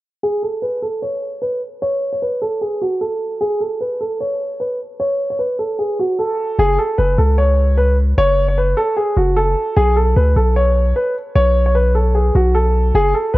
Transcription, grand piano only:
0.23 0.41 G#4 loud
0.43 0.60 A4 medium
0.62 0.80 B4 medium
0.82 1.00 A4 medium
1.02 1.40 C#5 medium
1.42 1.59 B4 medium
1.82 2.11 C#5 loud
2.12 2.21 C#5 medium
2.22 2.39 B4 medium
2.41 2.59 A4 medium
2.61 2.79 G#4 medium
2.81 2.99 F#4 medium
3.01 3.38 A4 medium
3.41 3.58 G#4 loud
3.60 3.78 A4 medium
3.80 3.98 B4 medium
4.00 4.18 A4 medium
4.20 4.58 C#5 medium
4.60 4.77 B4 medium
5.00 5.28 C#5 loud
5.30 5.38 C#5 medium
5.39 5.57 B4 medium
5.59 5.77 A4 medium
5.79 5.96 G#4 medium
5.99 6.17 F#4 medium
6.19 6.56 A4 medium
6.59 6.76 G#4 loud
6.78 6.96 A4 medium
6.98 7.16 B4 medium
7.18 7.36 A4 medium
7.38 7.75 C#5 medium
7.77 7.95 B4 medium
8.18 8.46 C#5 loud
8.48 8.56 C#5 medium
8.58 8.75 B4 medium
8.77 8.95 A4 medium
8.97 9.14 G#4 medium
9.17 9.34 F#4 medium
9.37 9.74 A4 medium
9.76 9.94 G#4 loud
9.96 10.14 A4 medium
10.16 10.34 B4 medium
10.36 10.54 A4 medium
10.56 10.93 C#5 medium
10.96 11.13 B4 medium
11.36 11.64 C#5 loud
11.66 11.74 C#5 medium
11.75 11.92 B4 medium
11.95 12.12 A4 medium
12.15 12.32 G#4 medium
12.35 12.53 F#4 medium
12.55 12.92 A4 medium
12.95 13.12 G#4 loud
13.14 13.32 A4 medium
13.34 13.38 B4 medium

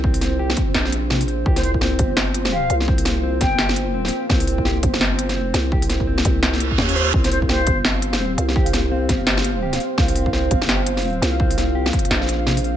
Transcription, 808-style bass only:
0.00 0.56 C2 loud
0.75 1.45 A#1 loud
1.46 1.98 C2 loud
1.99 2.69 G1 loud
2.70 3.40 C2 medium
3.41 4.11 G1 medium
4.30 4.82 C2 loud
4.83 5.32 G1 medium
5.32 5.53 F#1 medium
5.54 6.24 C2 loud
6.25 6.77 C2 medium
6.78 7.13 D#2 medium
7.14 7.66 C2 loud
7.67 8.37 G1 loud
8.38 9.08 C2 loud
9.09 9.79 G1 medium
9.98 10.50 C2 loud
10.51 11.21 G1 loud
11.22 11.92 C2 loud
12.11 12.76 A#1 medium

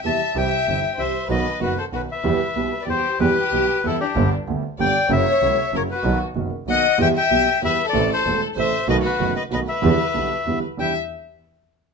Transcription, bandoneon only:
0.06 0.37 A5 loud
0.37 1.01 G5 loud
0.99 1.28 E5 loud
1.31 1.60 D#5 medium
1.62 1.78 B4 medium
1.78 1.85 C5 medium
1.95 2.02 B4 medium
2.12 2.85 E5 medium
2.82 2.88 D5 medium
2.89 3.19 C5 loud
3.21 3.86 B4 loud
3.86 4.00 A4 medium
4.00 4.30 G4 medium
4.80 5.12 G5 loud
5.12 5.76 E5 loud
5.77 5.83 C#5 medium
5.91 6.19 B4 medium
6.70 6.98 F#5 loud
7.02 7.08 G5 loud
7.17 7.61 G5 loud
7.65 7.86 E5 loud
7.89 8.10 D5 loud
8.13 8.41 C5 loud
8.60 8.88 E5 loud
8.90 8.97 D#5 loud
9.06 9.34 B4 loud
9.36 9.43 D#5 medium
9.54 9.61 D#5 medium
9.68 10.59 E5 loud
10.79 10.94 G5 medium

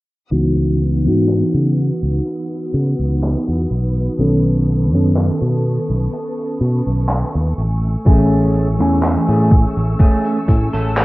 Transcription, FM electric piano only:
0.31 1.00 E3 medium
0.31 1.00 B3 medium
0.31 1.00 D#4 medium
0.31 1.00 F#4 medium
1.05 4.13 E3 medium
1.05 4.14 B3 medium
1.05 4.14 D#4 medium
1.05 4.14 F#4 medium
4.18 4.87 D#3 medium
4.18 4.87 B3 medium
4.18 4.87 C#4 medium
4.18 4.88 A4 medium
4.92 7.55 D#3 medium
4.92 7.55 B3 medium
4.92 7.56 C#4 medium
4.92 7.56 A4 medium
8.05 8.74 E3 medium
8.05 8.74 A3 medium
8.05 8.74 C#4 medium
8.05 8.74 G#4 medium
8.79 11.05 E3 medium
8.79 11.05 A3 medium
8.79 11.05 C#4 medium
8.79 11.05 G#5 medium

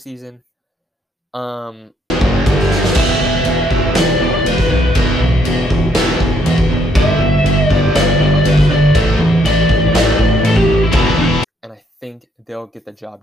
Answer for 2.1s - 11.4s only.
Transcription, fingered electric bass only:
2.21 2.44 F#1 loud
2.46 2.93 G1 medium
2.96 3.14 E1 medium
3.20 3.39 E1 medium
3.45 3.64 E1 medium
3.71 3.89 E1 medium
3.95 4.14 E1 medium
4.20 4.38 E1 loud
4.45 4.63 E1 medium
4.70 4.89 B1 medium
4.95 5.14 E1 medium
5.20 5.39 B1 medium
5.47 5.65 E1 medium
5.70 5.89 E1 medium
5.95 6.13 E1 medium
6.20 6.38 E1 medium
6.46 6.64 E2 medium
6.71 6.89 E1 medium
6.95 7.13 G1 medium
7.18 7.37 G1 medium
7.44 7.63 G1 medium
7.70 7.89 G1 medium
7.94 8.13 G1 medium
8.20 8.38 G1 medium
8.45 8.63 G1 medium
8.69 8.88 G1 medium
8.95 9.13 A1 medium
9.19 9.38 E2 medium
9.44 9.63 A1 medium
9.69 9.87 A1 medium
9.94 10.12 A1 medium
10.19 10.37 A1 medium
10.43 10.62 A2 medium
10.68 10.87 A1 medium
10.93 11.12 E1 medium
11.18 11.37 E1 medium

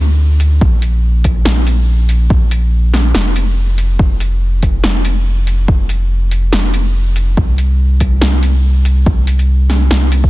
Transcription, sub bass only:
0.00 0.60 D2 medium
0.61 1.44 A#1 loud
1.46 2.29 A#1 medium
3.15 3.98 F1 medium
3.99 4.82 F1 loud
4.84 5.67 F1 loud
5.68 6.51 F1 loud
6.53 7.36 F1 loud
7.37 8.20 C2 loud
8.22 9.05 C2 loud
9.91 10.29 C2 loud

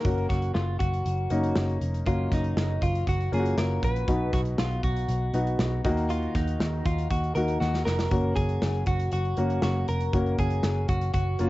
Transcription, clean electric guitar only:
0.00 0.26 A#4 loud
0.29 0.53 F#4 medium
0.54 0.79 F4 medium
0.79 1.77 F#4 medium
2.07 2.33 F4 medium
2.34 2.85 D#4 medium
2.83 3.08 F4 medium
3.09 3.34 F#4 medium
3.34 3.58 G#4 medium
3.58 3.84 A#4 medium
3.84 4.33 B4 loud
4.34 4.40 F#4 medium
4.60 4.84 F4 medium
4.84 5.81 F#4 medium
6.10 6.33 F4 medium
6.35 6.87 D#4 medium
6.86 7.10 F4 medium
7.11 7.35 F#4 medium
7.35 7.59 A#4 medium
7.60 7.85 F#4 medium
7.85 8.35 A#4 medium
8.36 8.83 G#4 medium
8.87 9.11 F#4 medium
9.13 9.62 F#4 medium
9.63 9.88 F#4 medium
9.88 10.35 A#4 medium
10.39 10.86 G#4 medium
10.89 11.12 F#4 medium
11.14 11.49 F#4 medium

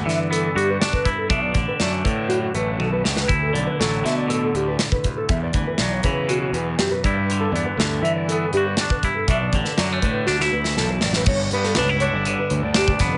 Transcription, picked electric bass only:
0.06 0.47 E3 medium
0.55 0.76 G2 medium
1.29 1.51 B1 medium
1.55 1.66 A1 medium
1.80 2.01 F#2 medium
2.04 2.46 A2 medium
2.54 2.78 A1 medium
2.80 3.03 B1 medium
3.05 3.28 C#2 medium
3.28 3.50 D2 medium
3.54 3.65 B1 loud
3.80 4.01 A1 medium
4.04 4.46 B2 medium
4.54 4.75 D2 medium
5.29 5.50 E2 loud
5.54 5.65 D2 medium
5.79 6.00 B1 medium
6.04 6.45 C#3 medium
6.52 6.74 E2 medium
7.04 7.45 G2 medium
7.52 7.63 E2 loud
7.77 7.98 D2 medium
8.02 8.44 E3 medium
8.53 8.74 G2 medium
9.28 9.49 B1 medium
9.52 9.63 A1 medium
9.78 9.99 F#2 medium
10.02 10.23 A2 medium
10.28 10.48 D2 medium
10.52 10.73 D2 medium
10.76 10.99 B1 medium
11.02 11.25 A1 medium
11.26 11.47 G1 loud
11.52 11.78 G2 medium
11.77 12.07 C#2 loud
12.14 12.34 G1 medium
12.51 12.61 D2 medium
12.63 12.94 D2 medium
13.00 13.17 F1 medium

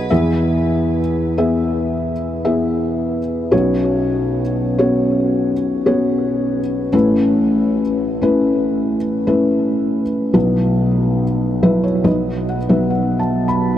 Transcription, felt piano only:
0.00 0.13 F#4 soft
0.00 0.13 B4 medium
0.00 0.13 D#5 medium
0.10 3.49 E2 medium
0.10 3.49 E3 medium
0.10 1.00 B3 medium
0.10 1.00 E4 medium
0.10 1.00 G#4 medium
0.10 1.00 E5 medium
1.38 2.13 B3 medium
1.38 2.12 E4 medium
1.38 2.12 G#4 medium
1.38 2.13 E5 medium
2.45 3.19 B3 medium
2.45 3.19 E4 medium
2.45 3.19 G#4 medium
2.45 3.19 E5 medium
3.51 6.89 B1 medium
3.51 6.89 B2 medium
3.51 4.40 B3 medium
3.51 4.40 C#4 medium
3.51 4.40 F#4 medium
3.51 4.41 C#5 medium
4.78 5.53 B3 medium
4.78 5.53 C#4 medium
4.78 5.53 F#4 medium
4.78 5.53 C#5 medium
5.86 6.60 B3 medium
5.86 6.60 C#4 medium
5.86 6.60 F#4 medium
5.86 6.60 C#5 medium
6.93 10.30 A1 medium
6.93 10.31 A2 medium
6.93 7.81 A3 medium
6.93 7.81 C#4 medium
6.93 7.81 E4 medium
6.93 7.82 B4 medium
8.22 8.96 A3 medium
8.22 8.95 C#4 medium
8.22 8.96 E4 medium
8.22 8.96 B4 medium
9.27 10.01 A3 medium
9.27 10.01 C#4 medium
9.27 10.01 E4 medium
9.27 10.01 B4 medium
10.33 12.02 B1 medium
10.33 12.02 B2 medium
10.33 11.23 F#3 medium
10.33 11.23 B3 medium
10.33 11.23 E4 medium
10.33 11.23 B4 medium
11.63 12.03 F#3 medium
11.63 12.03 B3 medium
11.63 12.06 E4 medium
11.63 12.03 B4 medium
11.63 11.83 E5 soft
11.84 12.04 C#5 soft
12.04 13.74 B1 medium
12.04 13.74 B2 medium
12.04 12.57 F#3 medium
12.04 12.57 B3 medium
12.04 12.57 D#4 medium
12.04 12.57 B4 medium
12.04 12.45 D#5 soft
12.49 12.69 F#5 soft
12.69 13.45 F#3 medium
12.69 13.45 B3 medium
12.69 13.45 D#4 medium
12.69 13.45 B4 medium
12.69 12.91 E5 soft
12.90 13.18 F#5 soft
13.19 13.47 A5 soft
13.48 13.76 B5 soft

